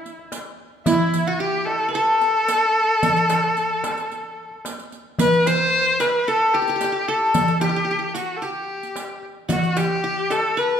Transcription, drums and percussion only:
0.06 riq
0.19 darbuka ka
0.32 riq, darbuka tek
0.86 riq, darbuka dum
1.14 riq
1.67 darbuka tek
1.94 riq, darbuka ka
2.21 riq
2.35 darbuka ka
2.48 riq, darbuka tek
3.03 riq, darbuka dum
3.16 riq
3.30 riq, darbuka tek
3.57 riq
3.84 riq, darbuka tek
3.97 riq, darbuka ka
4.11 riq, darbuka ka
4.51 darbuka ka
4.65 riq, darbuka tek
4.78 riq, darbuka ka
4.92 riq, darbuka ka
5.06 darbuka ka
5.19 riq, darbuka dum
5.32 riq, darbuka ka
5.46 riq, darbuka tek
5.73 darbuka ka
6.00 riq, darbuka tek
6.28 riq
6.67 riq, darbuka ka
6.81 riq, darbuka tek
6.95 darbuka ka
7.08 darbuka ka
7.22 darbuka ka
7.34 riq, darbuka dum
7.48 riq, darbuka ka
7.61 riq, darbuka tek
7.88 darbuka ka
8.15 riq
8.42 riq
8.83 riq
8.96 riq, darbuka tek
9.10 darbuka ka
9.23 darbuka ka
9.37 darbuka ka
9.49 riq, darbuka dum
9.63 riq, darbuka ka
9.77 riq, darbuka tek
10.04 darbuka ka
10.31 riq, darbuka tek
10.58 riq

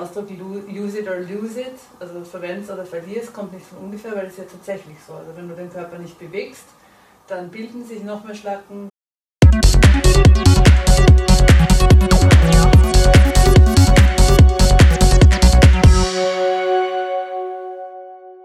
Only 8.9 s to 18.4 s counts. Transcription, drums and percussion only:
9.42 kick, closed hi-hat
9.52 closed hi-hat
9.63 open hi-hat
9.73 closed hi-hat
9.84 kick, clap, closed hi-hat
9.94 closed hi-hat
10.04 open hi-hat
10.15 closed hi-hat
10.25 kick, closed hi-hat
10.35 closed hi-hat
10.46 open hi-hat
10.56 closed hi-hat
10.66 kick, clap, closed hi-hat
10.77 closed hi-hat
10.87 open hi-hat
10.97 closed hi-hat
11.08 kick, closed hi-hat
11.18 closed hi-hat
11.28 open hi-hat
11.39 closed hi-hat
11.49 kick, clap, closed hi-hat
11.59 closed hi-hat
11.70 open hi-hat
11.80 closed hi-hat
11.90 kick, closed hi-hat
12.01 closed hi-hat
12.11 open hi-hat
12.21 closed hi-hat
12.32 kick, clap, closed hi-hat
12.42 closed hi-hat
12.52 open hi-hat
12.63 closed hi-hat
12.73 kick, closed hi-hat
12.84 closed hi-hat
12.94 open hi-hat
13.04 closed hi-hat
13.15 kick, clap, closed hi-hat
13.25 closed hi-hat
13.35 open hi-hat
13.46 closed hi-hat
13.56 kick, closed hi-hat
13.66 closed hi-hat
13.77 open hi-hat
13.87 closed hi-hat
13.97 kick, clap, closed hi-hat
14.08 closed hi-hat
14.18 open hi-hat
14.28 closed hi-hat
14.39 kick, closed hi-hat
14.49 closed hi-hat
14.59 open hi-hat
14.70 closed hi-hat
14.80 kick, clap, closed hi-hat
14.90 closed hi-hat
15.01 open hi-hat
15.11 closed hi-hat
15.21 kick, closed hi-hat
15.32 clap, closed hi-hat
15.42 open hi-hat
15.52 closed hi-hat
15.63 kick, clap, closed hi-hat
15.73 closed hi-hat
15.84 kick, crash

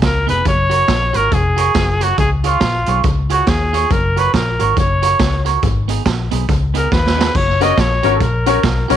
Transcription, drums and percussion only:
0.02 kick, snare, closed hi-hat
0.29 closed hi-hat
0.45 kick, closed hi-hat
0.71 closed hi-hat
0.88 kick, snare, closed hi-hat
1.14 closed hi-hat
1.32 kick, closed hi-hat
1.58 closed hi-hat
1.74 kick, snare, closed hi-hat
2.01 closed hi-hat
2.18 kick, closed hi-hat
2.44 closed hi-hat
2.61 kick, snare, closed hi-hat
2.86 closed hi-hat
3.03 kick, closed hi-hat
3.30 closed hi-hat
3.47 kick, snare, closed hi-hat
3.74 closed hi-hat
3.90 kick, closed hi-hat
4.17 closed hi-hat
4.34 kick, snare, closed hi-hat
4.60 closed hi-hat
4.77 kick, closed hi-hat
5.03 closed hi-hat
5.19 kick, snare, closed hi-hat
5.46 closed hi-hat
5.63 kick, closed hi-hat
5.89 closed hi-hat
6.06 kick, snare, closed hi-hat
6.31 closed hi-hat
6.49 kick, closed hi-hat
6.75 closed hi-hat
6.92 kick, snare
7.07 snare
7.21 snare
7.35 kick, splash
7.61 closed hi-hat
7.77 kick, snare, closed hi-hat
8.03 closed hi-hat
8.20 kick, closed hi-hat
8.46 closed hi-hat
8.63 kick, snare, closed hi-hat
8.90 closed hi-hat

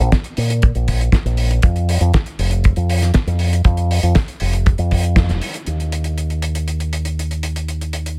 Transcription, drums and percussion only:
0.12 kick, snare, closed hi-hat
0.24 closed hi-hat
0.37 open hi-hat
0.50 closed hi-hat
0.62 kick, closed hi-hat
0.75 closed hi-hat
0.88 kick, open hi-hat
1.01 closed hi-hat
1.12 kick, snare, closed hi-hat
1.26 closed hi-hat
1.37 open hi-hat
1.51 closed hi-hat
1.62 kick, closed hi-hat
1.76 closed hi-hat
1.89 open hi-hat
2.01 closed hi-hat
2.14 kick, snare, closed hi-hat
2.26 closed hi-hat
2.39 open hi-hat
2.51 closed hi-hat
2.64 kick, closed hi-hat
2.76 closed hi-hat
2.90 open hi-hat
3.02 snare, closed hi-hat
3.14 kick, snare, closed hi-hat
3.28 closed hi-hat
3.39 open hi-hat
3.53 closed hi-hat
3.64 kick, closed hi-hat
3.77 closed hi-hat
3.91 open hi-hat
4.03 closed hi-hat
4.15 kick, snare, closed hi-hat
4.28 closed hi-hat
4.40 open hi-hat
4.53 closed hi-hat
4.66 kick, closed hi-hat
4.78 closed hi-hat
4.91 kick, open hi-hat
5.03 closed hi-hat
5.16 kick, snare, closed hi-hat
5.29 snare, closed hi-hat
5.41 open hi-hat
5.54 closed hi-hat
5.67 closed hi-hat
5.80 closed hi-hat
5.92 closed hi-hat
6.04 closed hi-hat
6.18 closed hi-hat
6.30 closed hi-hat
6.42 closed hi-hat
6.55 closed hi-hat
6.68 closed hi-hat
6.80 closed hi-hat
6.93 closed hi-hat
7.05 closed hi-hat
7.19 closed hi-hat
7.31 closed hi-hat
7.43 closed hi-hat
7.56 closed hi-hat
7.68 closed hi-hat
7.81 closed hi-hat
7.93 closed hi-hat
8.06 closed hi-hat

